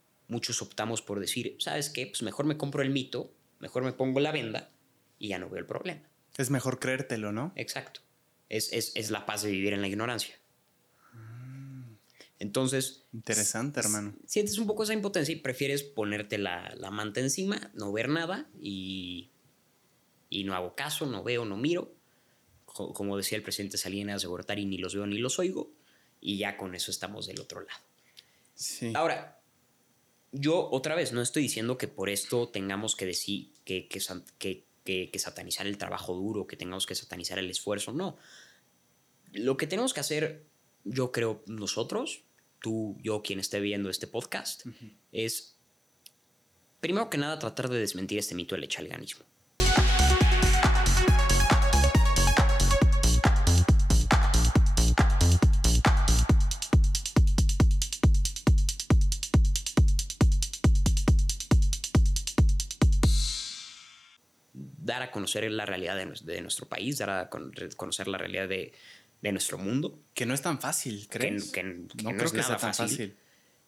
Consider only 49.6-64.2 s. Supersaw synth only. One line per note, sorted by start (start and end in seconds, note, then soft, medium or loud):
49.66 49.73 F#5 medium
49.77 49.84 F#4 medium
49.88 49.95 F#4 medium
49.99 50.06 F#5 medium
50.10 50.17 F#4 medium
50.21 50.28 G#5 medium
50.32 50.39 F#4 medium
50.43 50.50 F#4 medium
50.53 50.60 F#5 medium
50.64 50.71 F#4 medium
50.75 50.82 F#4 medium
50.97 51.04 F#4 medium
51.08 51.15 G#5 loud
51.19 51.26 C#5 medium
51.29 51.36 C#5 medium
51.40 51.47 G#5 medium
51.51 51.58 C#5 medium
51.62 51.69 C#5 medium
51.73 51.80 G#5 medium
51.84 51.91 C#5 medium
51.95 52.02 A#5 medium
52.05 52.12 C#5 medium
52.16 52.23 C#5 medium
52.27 52.34 G#5 medium
52.38 52.45 C#5 medium
52.49 52.56 C#5 medium
52.71 52.78 C#5 medium